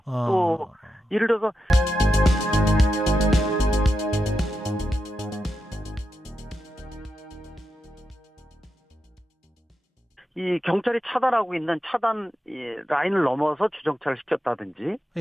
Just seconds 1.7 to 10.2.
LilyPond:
<<
  \new Staff \with { instrumentName = "Analog synth pad" } { \time 4/4 \key aes \major \tempo 4 = 113 <aes ees' c'' aes''>1~ | <aes ees' c'' aes''>1 | <ees ees' bes' g''>1~ | <ees ees' bes' g''>1 | }
  \new Staff \with { instrumentName = "Analog synth bass" } { \clef bass \time 4/4 \key aes \major r8 aes,,16 aes,,16 r8 aes,,16 aes,,16 r8 aes,,16 aes,,16 r8 aes,,16 aes,,16 | r8 aes,,16 aes,,16 r8 aes,16 ees,,16 r8 aes,16 aes,16 r8 aes,,16 aes,,16 | r8 ees,,16 ees,,16 r8 ees,,16 ees,,16 r8 ees,,16 ees,,16 r8 ees,,16 ees,,16 | r8 ees,,16 ees,,16 r8 ees,16 bes,,16 r8 ees,16 ees,16 r8 bes,,16 ees,,16 | }
  \new DrumStaff \with { instrumentName = "Drums" } \drummode { \time 4/4 <hh bd>16 hh16 hh16 hh16 <hh bd sn>16 hh16 hh16 hh16 <hh bd>16 hh16 hh16 hh16 <hh bd sn>8 hh16 hh16 | <hh bd>16 hh16 hh16 hh16 <hh bd sn>16 hh16 hh16 hh16 <hh bd>16 hh16 hh16 hh16 <hh bd sn>8 hh16 hh16 | <hh bd>16 hh16 hh16 hh16 <hh bd sn>16 hh16 hh16 hh16 <hh bd>16 hh16 hh16 hh16 <hh bd sn>8 hh16 hh16 | <hh bd>16 hh16 hh16 hh16 <hh bd sn>16 hh16 hh16 hh16 <hh bd>16 hh16 hh16 hh16 <hh bd sn>16 hh16 hh16 hh16 | }
>>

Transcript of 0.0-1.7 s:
어. 또 예를 들어서